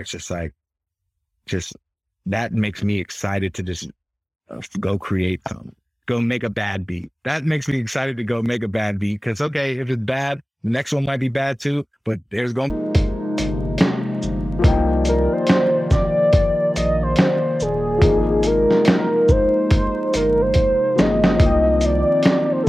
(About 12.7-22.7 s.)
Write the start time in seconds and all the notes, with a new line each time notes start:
Already playing: C3 F3 G#3 A#3 D#4 G#4
12.95 kick, closed hi-hat
13.38 G1, closed hi-hat, shaker
13.78 snare, closed hi-hat
14.23 G1, shaker
14.59 F3 A#3
14.64 C2 D#3 D#4 D5 G5, kick, closed hi-hat
15.05 A#4, closed hi-hat, shaker
15.33 C5
15.47 snare, closed hi-hat
15.91 D5, kick, snare, shaker
16.33 kick, closed hi-hat
16.76 A#1 D#5, closed hi-hat, shaker
17.03 C5
17.16 C5, snare, closed hi-hat
17.60 D#1 G#4, shaker
17.98 F3 G#3 A#3, kick, closed hi-hat
18.02 G#1 C3 D#4
18.06 G#4
18.43 A#4, closed hi-hat, shaker
18.71 snare
18.85 snare, closed hi-hat
18.89 A#4
19.29 C5, kick, shaker
19.71 kick, closed hi-hat
20.14 G1 A#4, closed hi-hat, shaker
20.41 C5
20.54 kick, closed hi-hat
20.95 G1 F3 A#3 D#4 G#4, snare, shaker
21.00 D#5
21.24 snare
21.37 C2 D#3 F3 A#3 C4 D#4, kick, closed hi-hat
21.42 D#4 G5
21.81 closed hi-hat, shaker
21.85 D5
22.23 snare, closed hi-hat
22.52 C5
22.64 A4